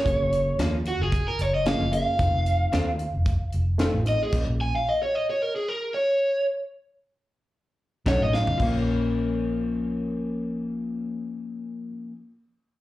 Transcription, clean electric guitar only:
X:1
M:4/4
L:1/8
Q:"Swing 16ths" 1/4=112
K:Bbm
V:1 name="Clean electric guitar"
z2 [F,B,DF] z3 [F,B,DF] z | z2 [E,=A,CF] z3 [E,A,CF] z | z8 | z6 [^F,=A,^D^F] z |
[F,B,D]8- | [F,B,D]8 |]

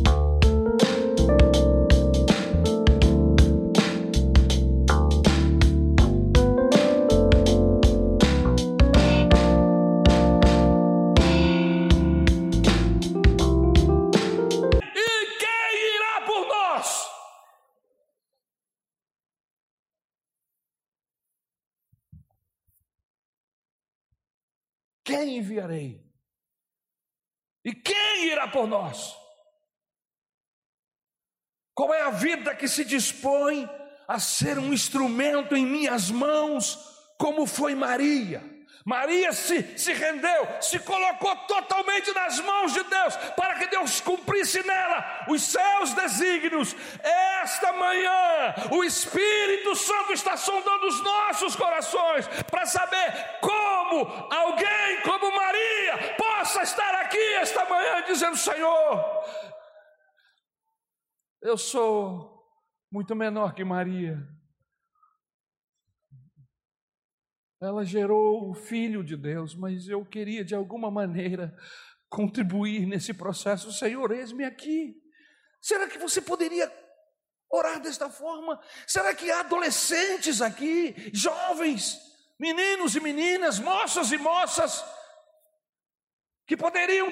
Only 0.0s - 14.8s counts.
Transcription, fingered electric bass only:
X:1
M:4/4
L:1/16
Q:"Swing 16ths" 1/4=81
K:Dm
V:1 name="Fingered electric bass" clef=bass
D,,3 z3 C,,4 C,,2 z E,, z ^C,, | D,,3 z3 C,,4 D,,2 D,,4 | G,,,3 z3 F,,,4 F,,,2 ^C,, =B,,, z B,,, | C,,2 C,,2 z2 C,,2 C,,2 z2 D,,2 z2 |
D,,2 z A,,,3 z A,,, C,,2 D,, z4 z |]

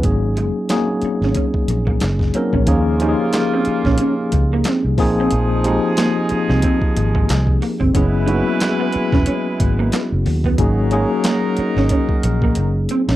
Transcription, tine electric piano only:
X:1
M:4/4
L:1/8
Q:"Swing 16ths" 1/4=91
K:Ab
V:1 name="Tine electric piano"
[_G,B,CDEA]2 [G,B,CDEA]3 z2 [G,B,DEB] | [F,B,DEA] [F,B,DEGA]3 z3 [F,B,CEA]- | [F,B,CEA] [F,B,CEG]3 z4 | [_G,_CD_FA] [G,B,CDF_G]3 z4 |
[_G,B,DEA] [G,B,DEA]3 z4 |]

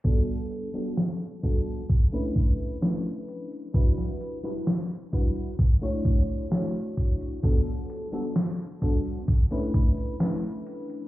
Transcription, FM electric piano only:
X:1
M:4/4
L:1/16
Q:1/4=65
K:Glyd
V:1 name="FM electric piano"
[G,B,DFA]3 [G,B,DFA] z2 [G,B,DFA]2 z [A,CDEB]3 [A,CDEB]4 | [G,DEFB]3 [G,DEFB] z2 [G,DEFB]2 z [A,DEFc]3 [A,DEFc]4 | [G,B,DFA]3 [G,B,DFA] z2 [G,B,DFA]2 z [A,CDEB]3 [A,CDEB]4 |]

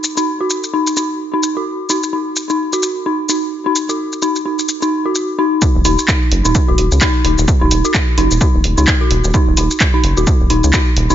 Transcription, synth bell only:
X:1
M:4/4
L:1/16
Q:"Swing 16ths" 1/4=129
K:Ebm
V:1 name="Synth bell"
z E z G z2 E z E z2 E z G z2 | E z E z2 E z G z2 E z E z2 E | z G z2 E z E z2 E z G z2 E z | z2 E z E z2 E z G z2 E z E z |
z E z G z2 E z E z2 E z G z2 | E z E z2 E z G z2 E z E z2 E |]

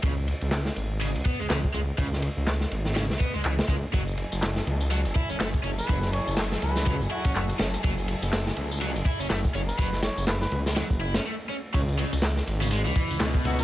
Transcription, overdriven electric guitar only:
X:1
M:4/4
L:1/16
Q:"Swing 16ths" 1/4=123
K:F#m
V:1 name="Overdriven electric guitar" clef=bass
C, z6 z C, z B, G, E, z G, z | C, z6 z C, z B, G, E, z G, z | F, z6 z F, z E C A, z C z | F, z6 z F, z E C A, z C z |
F, z6 z F, z E C A, z C z | F, z6 z F, z E C A, z C z | C, z C, z4 C, G, E,3 B,,4 |]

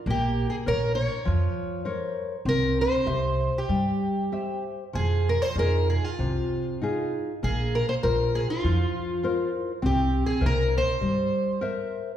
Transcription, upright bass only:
X:1
M:4/4
L:1/8
Q:1/4=99
K:Cphr
V:1 name="Upright bass" clef=bass
B,,,2 B,,,2 F,, z3 | C,,2 C,,2 G,, z3 | F,,2 F,,2 C,, z3 | B,,,2 B,,,2 F,, z3 |
C,,2 C,,2 G,, z3 |]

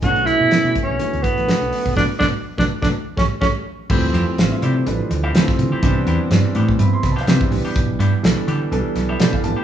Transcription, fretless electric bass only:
X:1
M:4/4
L:1/16
Q:"Swing 16ths" 1/4=124
K:Bm
V:1 name="Fretless electric bass" clef=bass
B,,,3 B,,2 B,, z B,,, z D,, z A,,, z B,,, z B,,, | B,,, z B,,, z2 B,,, z B,,, z2 A,,, z A,,, z3 | [K:Ddor] D,,2 F,, z A,,, z C,2 A,,, z D,,2 D, z D, z | C,,2 E,, z G,, z A,,2 G,, z C,,2 C, z B,,, z |
B,,,2 G,, z B,,, z D,2 B,,, z B,,,2 B,, z A,,, z |]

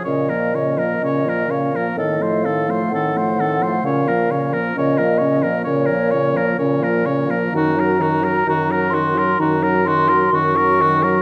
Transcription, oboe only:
X:1
M:4/4
L:1/16
Q:1/4=64
K:Bbm
V:1 name="Oboe"
d B d B d B d B =A c A c A c A c | d B d B d B d B d B d B d B d B | G B G B G B G B G B G B G B G B |]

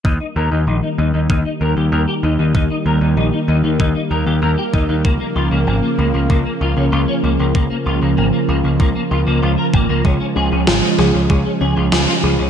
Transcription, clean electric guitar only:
X:1
M:4/4
L:1/16
Q:1/4=96
K:Ebmix
V:1 name="Clean electric guitar"
E E B E E E E E E E B G B G E E | E E B E E E E E E E B G B G E E | B, B, F B, B, B, B, B, B, B, F D F D B, B, | B, B, F B, B, B, B, B, B, B, F B, F B B, B, |
D D A D D D D D D D A F A F D D |]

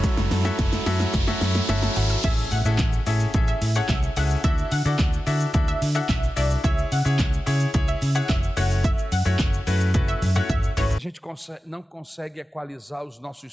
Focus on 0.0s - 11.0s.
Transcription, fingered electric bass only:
X:1
M:4/4
L:1/16
Q:1/4=109
K:A
V:1 name="Fingered electric bass" clef=bass
z F,,, F,,2 F,,,2 F,,2 F,,,2 F,,2 =G,,,2 ^G,,,2 | A,,,2 A,, A,, A,,,2 A,,2 A,,,2 A,,2 =C,,2 ^C,,2 | D,,2 D, D, D,,2 D,2 D,,2 D,2 B,,,2 =C,,2 | C,,2 C, C, C,,2 C,2 C,,2 C,2 =F,,,2 ^F,,,2- |
F,,,2 F,, F,, F,,,2 F,,2 F,,,2 F,,2 =G,,,2 ^G,,,2 |]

